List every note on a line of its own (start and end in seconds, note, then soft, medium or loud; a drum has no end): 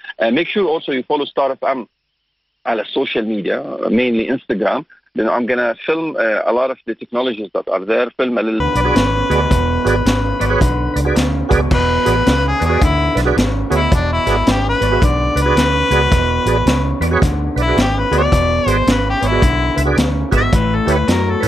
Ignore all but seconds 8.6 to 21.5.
8.60 8.91 E2 medium
8.60 8.91 D3 medium
8.60 11.16 B4 medium
8.75 8.90 B1 medium
8.75 8.80 B4 medium
8.75 8.81 D5 medium
8.75 closed hi-hat medium
8.84 8.95 F#4 medium
8.84 8.95 G#4 medium
8.84 8.95 B4 medium
8.84 8.96 D5 medium
8.95 9.21 G#1 medium
8.95 9.26 E2 medium
8.95 9.26 C#3 medium
8.95 snare medium
8.95 closed hi-hat medium
9.29 9.45 D2 medium
9.29 9.49 E2 medium
9.29 9.49 B2 medium
9.29 9.40 F#4 medium
9.29 9.40 G#4 medium
9.29 9.41 B4 medium
9.29 9.41 D5 medium
9.29 closed hi-hat soft
9.50 9.77 E1 medium
9.50 10.01 E2 medium
9.50 10.01 B2 loud
9.50 kick loud
9.50 closed hi-hat medium
9.85 10.00 G#1 medium
9.85 9.95 F#4 medium
9.85 9.96 G#4 medium
9.85 9.96 B4 medium
9.85 9.96 D5 medium
9.85 closed hi-hat medium
10.05 10.31 G#1 medium
10.05 10.37 E2 medium
10.05 10.37 C#3 medium
10.05 snare medium
10.05 closed hi-hat medium
10.39 10.56 G#1 medium
10.39 10.59 E2 medium
10.39 10.59 B2 medium
10.39 10.45 B4 medium
10.39 10.46 D5 medium
10.39 closed hi-hat medium
10.49 10.60 F#4 medium
10.49 10.60 G#4 medium
10.49 10.61 B4 medium
10.49 10.61 C#5 medium
10.60 10.87 B1 medium
10.60 11.12 E2 medium
10.60 11.12 D3 medium
10.60 kick loud
10.60 closed hi-hat medium
10.94 11.11 C#2 medium
10.94 11.00 B4 medium
10.94 11.01 D5 medium
10.94 closed hi-hat medium
11.05 11.16 F#4 medium
11.05 11.16 G#4 medium
11.05 11.16 B4 medium
11.05 11.16 D5 medium
11.16 11.42 D2 medium
11.16 11.47 E2 medium
11.16 11.47 C#3 medium
11.16 snare medium
11.16 closed hi-hat medium
11.49 11.66 C#2 medium
11.49 11.69 E2 medium
11.49 11.69 B2 medium
11.49 11.60 F#4 medium
11.49 11.60 G#4 medium
11.49 11.61 B4 medium
11.49 11.61 D5 medium
11.49 kick medium
11.49 closed hi-hat medium
11.71 11.97 E1 medium
11.71 12.22 E2 medium
11.71 12.22 B2 medium
11.71 kick loud
11.71 crash medium
11.75 12.44 B4 medium
12.05 12.21 A1 medium
12.05 12.16 F#4 medium
12.05 12.16 G#4 medium
12.05 12.16 B4 medium
12.05 12.17 D5 medium
12.05 closed hi-hat medium
12.26 12.52 C#2 medium
12.26 12.58 E2 medium
12.26 12.58 C#3 medium
12.26 snare medium
12.26 closed hi-hat medium
12.48 12.64 G#4 medium
12.60 12.79 E2 medium
12.60 12.76 E2 medium
12.60 12.80 B2 medium
12.60 12.65 B4 medium
12.60 12.66 D5 medium
12.60 closed hi-hat medium
12.65 12.80 F#4 medium
12.65 12.82 G#4 medium
12.70 12.81 G#4 medium
12.70 12.81 B4 medium
12.70 12.81 D5 medium
12.81 13.07 D2 medium
12.81 13.32 E2 medium
12.81 13.33 D3 medium
12.81 13.17 E4 medium
12.81 kick loud
12.81 closed hi-hat medium
13.15 13.31 B1 medium
13.15 13.21 B4 medium
13.15 13.22 D5 medium
13.15 snare soft
13.15 closed hi-hat medium
13.25 13.36 F#4 medium
13.25 13.36 G#4 medium
13.25 13.37 B4 medium
13.25 13.37 D5 medium
13.37 13.62 G#1 medium
13.37 13.68 E2 medium
13.37 13.68 C#3 medium
13.37 snare medium
13.37 closed hi-hat medium
13.70 13.86 D2 medium
13.70 13.89 E2 medium
13.70 13.90 B2 medium
13.70 13.81 F#4 medium
13.70 13.81 G#4 medium
13.70 13.81 B4 medium
13.70 13.82 C#5 medium
13.70 closed hi-hat medium
13.76 13.93 E4 medium
13.91 14.17 E1 medium
13.91 14.42 E2 medium
13.91 14.43 B2 medium
13.91 14.11 D4 medium
13.91 kick loud
13.91 closed hi-hat medium
14.13 14.47 E4 medium
14.26 14.41 G#1 medium
14.26 14.36 F#4 medium
14.26 14.37 G#4 medium
14.26 14.37 B4 medium
14.26 14.37 D5 medium
14.26 snare soft
14.26 closed hi-hat medium
14.46 14.73 G#1 medium
14.46 14.78 E2 medium
14.46 14.78 C#3 medium
14.46 snare medium
14.46 closed hi-hat medium
14.51 14.67 G4 medium
14.69 15.06 B4 medium
14.81 14.96 G#1 medium
14.81 15.00 E2 medium
14.81 15.00 B2 medium
14.81 14.86 B4 medium
14.81 14.87 D5 medium
14.81 closed hi-hat medium
14.91 15.02 F#4 medium
14.91 15.02 G#4 medium
14.91 15.02 B4 medium
14.91 15.03 E5 medium
15.02 15.28 B1 medium
15.02 15.53 E2 medium
15.02 15.53 D3 medium
15.02 15.39 D5 medium
15.02 kick loud
15.02 closed hi-hat medium
15.36 15.51 C#2 medium
15.36 15.41 B4 medium
15.36 15.42 D5 medium
15.36 closed hi-hat medium
15.42 15.56 F#4 medium
15.42 17.01 B4 loud
15.46 15.56 G#4 medium
15.46 15.57 B4 medium
15.46 15.57 D5 medium
15.56 15.82 D2 medium
15.56 15.88 E2 medium
15.56 15.88 C#3 medium
15.56 snare medium
15.56 closed hi-hat medium
15.91 16.06 C#2 medium
15.91 16.09 E2 medium
15.91 16.10 B2 medium
15.91 16.02 F#4 medium
15.91 16.02 G#4 medium
15.91 16.02 B4 medium
15.91 16.03 D5 medium
15.91 closed hi-hat medium
16.11 16.38 E1 medium
16.11 16.62 E2 medium
16.11 16.63 B2 medium
16.11 kick loud
16.11 snare soft
16.11 closed hi-hat medium
16.46 16.61 A1 medium
16.46 16.57 F#4 medium
16.46 16.57 G#4 medium
16.46 16.57 B4 medium
16.46 16.58 D5 medium
16.46 closed hi-hat medium
16.66 16.92 C#2 medium
16.66 16.98 E2 medium
16.66 16.98 C#3 medium
16.66 snare loud
16.66 closed hi-hat medium
17.00 17.16 E2 medium
17.00 17.20 E2 medium
17.00 17.20 B2 medium
17.00 17.06 B4 medium
17.00 17.07 D5 medium
17.00 closed hi-hat medium
17.11 17.22 F#4 medium
17.11 17.22 G#4 medium
17.11 17.23 B4 medium
17.11 17.23 C#5 medium
17.22 17.48 D2 medium
17.22 17.73 E2 medium
17.22 17.73 D3 medium
17.22 kick loud
17.22 snare soft
17.22 closed hi-hat medium
17.56 17.71 B1 medium
17.56 17.62 B4 medium
17.56 17.63 D5 medium
17.56 closed hi-hat medium
17.62 17.78 E4 medium
17.68 17.77 F#4 medium
17.68 17.78 G#4 medium
17.68 17.78 B4 medium
17.68 17.78 D5 medium
17.76 18.02 G#1 medium
17.76 18.08 E2 medium
17.76 18.09 C#3 medium
17.76 snare loud
17.76 closed hi-hat medium
17.81 18.01 G4 medium
17.99 18.15 B4 medium
18.11 18.27 D2 medium
18.11 18.30 E2 medium
18.11 18.30 B2 medium
18.11 18.22 F#4 medium
18.11 18.22 G#4 medium
18.11 18.22 B4 medium
18.11 18.23 D5 medium
18.11 closed hi-hat medium
18.18 18.69 D5 medium
18.32 18.58 E1 medium
18.32 18.83 E2 medium
18.32 18.83 B2 loud
18.32 kick medium
18.32 closed hi-hat medium
18.66 18.82 G#1 medium
18.66 18.77 F#4 medium
18.66 18.77 G#4 medium
18.66 18.78 B4 medium
18.66 18.87 C5 medium
18.66 18.78 D5 medium
18.66 closed hi-hat medium
18.87 19.13 G#1 medium
18.87 19.19 E2 medium
18.87 19.19 C#3 medium
18.87 snare medium
18.87 closed hi-hat medium
18.91 19.07 B4 medium
19.10 19.29 G4 medium
19.21 19.37 G#1 medium
19.21 19.40 E2 medium
19.21 19.41 B2 medium
19.21 19.27 B4 medium
19.21 19.28 C#5 medium
19.21 closed hi-hat medium
19.27 19.79 E4 medium
19.31 19.42 F#4 medium
19.31 19.42 G#4 medium
19.31 19.43 B4 medium
19.31 19.43 D5 medium
19.42 19.68 B1 medium
19.42 19.94 E2 medium
19.42 19.94 D3 medium
19.42 kick loud
19.42 closed hi-hat medium
19.76 19.92 C#2 medium
19.76 19.82 B4 medium
19.76 19.83 E5 medium
19.76 closed hi-hat medium
19.85 19.97 F#4 medium
19.85 19.97 G#4 medium
19.85 19.97 B4 medium
19.85 19.98 D5 medium
19.97 20.23 D2 medium
19.97 20.29 E2 medium
19.97 20.29 C#3 medium
19.97 snare medium
19.97 closed hi-hat medium
20.31 20.47 G#1 medium
20.31 20.51 E2 medium
20.31 20.51 B2 medium
20.31 20.42 F#4 medium
20.31 20.42 G#4 medium
20.31 20.43 B4 medium
20.31 20.43 E5 medium
20.31 kick medium
20.31 closed hi-hat medium
20.38 20.58 E5 loud
20.53 20.78 A1 medium
20.53 21.04 A2 medium
20.53 21.04 E3 medium
20.53 kick loud
20.53 closed hi-hat medium
20.57 20.77 B4 medium
20.75 20.94 A4 medium
20.86 21.02 D2 medium
20.86 20.97 E4 medium
20.86 20.97 G4 medium
20.86 20.98 B4 medium
20.86 20.98 C#5 medium
20.86 closed hi-hat medium
20.93 21.09 B4 medium
21.08 21.34 F#2 medium
21.08 21.39 A2 medium
21.08 21.39 F#3 medium
21.08 21.32 A#4 medium
21.08 snare medium
21.08 closed hi-hat medium
21.30 21.46 A4 medium
21.40 21.48 A2 medium
21.40 21.48 E3 medium
21.40 21.47 B4 medium
21.40 21.48 C#5 medium
21.40 closed hi-hat medium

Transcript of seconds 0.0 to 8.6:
make sure also you follow Star FM على ال social media mainly Instagram then I'm gonna film uh, a lot of the technologies that are there film a